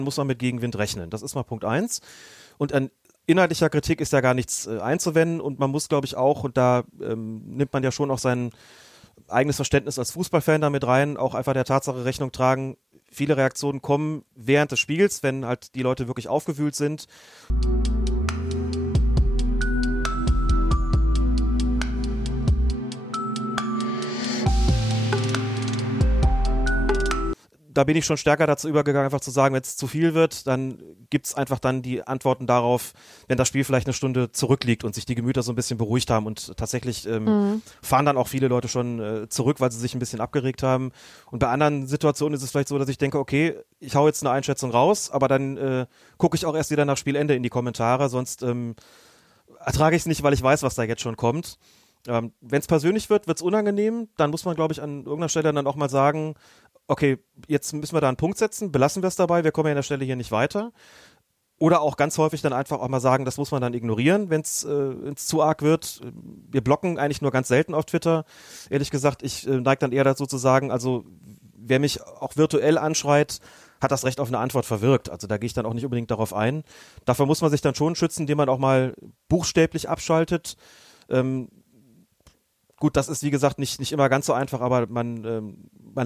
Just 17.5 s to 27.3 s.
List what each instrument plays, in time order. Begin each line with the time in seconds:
Already playing: 808-style bass A1, ambient pad C3 A3 B3 G4
17.63 closed hi-hat
17.85 closed hi-hat
18.07 closed hi-hat
18.18 808-style bass E2
18.29 finger snap, closed hi-hat
18.51 closed hi-hat
18.73 closed hi-hat
18.95 808-style bass A1, kick, closed hi-hat
19.17 808-style bass E1, ambient pad D3 G3 E4, kick, closed hi-hat
19.39 closed hi-hat
19.61 synth bell F#6, closed hi-hat
19.83 closed hi-hat
20.05 synth bell E6, finger snap, closed hi-hat
20.27 808-style bass E1, kick, closed hi-hat
20.49 808-style bass E1, closed hi-hat
20.71 808-style bass E1, synth bell D6, kick, closed hi-hat
20.93 808-style bass A1, ambient pad C3 A3 G4, kick, closed hi-hat
21.15 closed hi-hat
21.38 closed hi-hat
21.60 closed hi-hat
21.81 finger snap, closed hi-hat
22.04 closed hi-hat
22.26 closed hi-hat
22.48 808-style bass B1, kick, closed hi-hat
22.70 ambient pad D3 A3 F#4, closed hi-hat
22.92 closed hi-hat
23.14 synth bell E6, closed hi-hat
23.36 closed hi-hat
23.58 synth bell D6, finger snap, closed hi-hat, reverse cymbal
23.80 closed hi-hat
24.02 closed hi-hat
24.24 closed hi-hat
24.46 808-style bass A1, ambient pad C3 A3 C4 G4, clean electric guitar G5, kick, closed hi-hat, downlifter
24.68 808-style bass A2, clean electric guitar C5, kick, closed hi-hat
24.91 closed hi-hat
25.12 clean electric guitar G4, cross-stick, closed hi-hat
25.18 closed hi-hat
25.24 closed hi-hat
25.29 closed hi-hat
25.35 clean electric guitar C4, finger snap, closed hi-hat
25.57 closed hi-hat
25.62 closed hi-hat
25.68 closed hi-hat
25.73 closed hi-hat
25.79 closed hi-hat
26.01 808-style bass A1, clean electric guitar C5, kick, closed hi-hat
26.23 808-style bass E1, ambient pad D3 G3 E4, clean electric guitar G5, kick, closed hi-hat
26.45 clean electric guitar E5, closed hi-hat
26.66 synth bell F#6, closed hi-hat
26.89 clean electric guitar G4, cross-stick, closed hi-hat
26.95 closed hi-hat
27.00 closed hi-hat
27.06 closed hi-hat
27.11 clean electric guitar E4, synth bell E6, finger snap, closed hi-hat